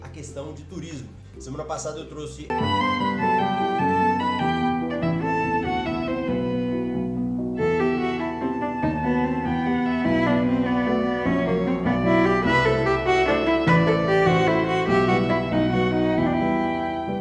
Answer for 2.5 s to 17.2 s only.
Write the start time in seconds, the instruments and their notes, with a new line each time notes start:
Already playing: grand piano E2 B3 G4 B4, cello A4, violin A5
2.61 grand piano G2, cello B4, violin B5
2.80 grand piano B3, cello C5, violin C6
3.00 grand piano G3, cello B4, violin B5
3.19 grand piano F#3, cello A4, violin A5
3.39 grand piano G3, cello G4, violin G5
3.60 grand piano E4
3.78 grand piano F#2, violin A5
3.82 cello A4
4.00 grand piano B3
4.20 grand piano D#4 B4, cello B4, violin B5
4.39 grand piano E2, cello G4, violin G5
4.61 grand piano B3
4.81 grand piano E4 B4
4.90 cello D4, violin D5
5.02 grand piano A1, cello E4, violin E5
5.22 grand piano C4, cello A4, violin A5
5.44 grand piano E2
5.64 grand piano D2, cello F#4, violin F#5
5.86 grand piano E2, cello E4, violin E5
6.07 cello C4, grand piano E4, violin C5
6.28 grand piano B1, cello B3, violin B4
6.50 grand piano B3
6.72 grand piano E4 F#4
6.94 grand piano B1
7.16 grand piano B3
7.38 grand piano D#4 F#4
7.58 grand piano E2, cello A4, violin E5
7.80 grand piano B3 E4 G4, cello G4
8.00 cello F#4
8.20 cello E4, violin A5
8.41 grand piano B3 E4 G4, cello C4
8.61 cello D4
8.83 grand piano D#2, cello D#4
9.04 cello B3, grand piano B3 F#4 B4
9.25 cello C4
9.44 grand piano E2, cello B3, violin G5
9.66 grand piano B3 G4 B4, violin F#5
9.85 violin E5
10.04 grand piano B1, cello E4, violin B4
10.26 grand piano B3 F#4 B4, cello D4
10.47 cello C4
10.66 cello B3, violin D5
10.86 cello A3, grand piano B3 F#4 B4
11.06 cello B3
11.26 grand piano A#1, cello C#4, violin C#5
11.47 grand piano F#3 F#4 C#5, cello A#3
11.67 cello C4
11.85 grand piano B1, cello B3, violin D5
12.04 grand piano F#3 F#4 D5, cello E4
12.25 cello G4
12.45 grand piano C2, cello B4, violin E5
12.65 grand piano A3 E4 C5, cello A4
12.86 cello G4
13.06 cello F#4, violin E5
13.27 grand piano A3 E4 C5, cello D4
13.46 cello E4
13.67 grand piano A1, cello B4, violin D5
13.86 grand piano A3 E4 C5, cello A4
14.08 cello G4
14.26 grand piano A1, cello F#4, violin C5
14.47 grand piano A3 F#4 C5, cello E4
14.67 cello F#4
14.88 grand piano B1, cello G4, violin E5
15.09 grand piano G3 E4 B4, cello F#4
15.29 cello E4
15.51 grand piano B1, cello D#4, violin F#5
15.73 grand piano F#3 F#4 B4, cello F#4
15.94 cello D#4
16.17 grand piano E2, cello E4, violin G5
16.26 cello D4
16.34 cello E4
16.41 grand piano G3 E4 B4
17.07 grand piano G3 E4 B4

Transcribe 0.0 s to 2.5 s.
a questão de turismo. Semana passada eu trouxe